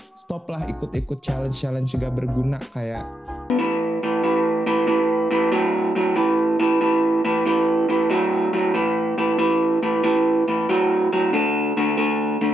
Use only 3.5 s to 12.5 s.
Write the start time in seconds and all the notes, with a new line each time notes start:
3.59 A2 E3
4.03 A2 E3
4.24 A2 E3
4.66 A2 E3
4.87 A2 E3
5.31 A2 E3
5.52 A2 F#3
5.95 A2 F#3
6.16 A2 E3
6.59 A2 E3
6.81 A2 E3
7.25 A2 E3
7.46 A2 E3
7.89 A2 E3
8.10 A2 F#3
8.53 A2 F#3
8.74 A2 E3
9.18 A2 E3
9.38 A2 E3
9.83 A2 E3
10.04 A2 E3
10.48 A2 E3
10.69 A2 F#3
11.13 A2 F#3
11.33 D3 A3
11.77 D3 A3
11.97 D3 A3
12.41 D3 A3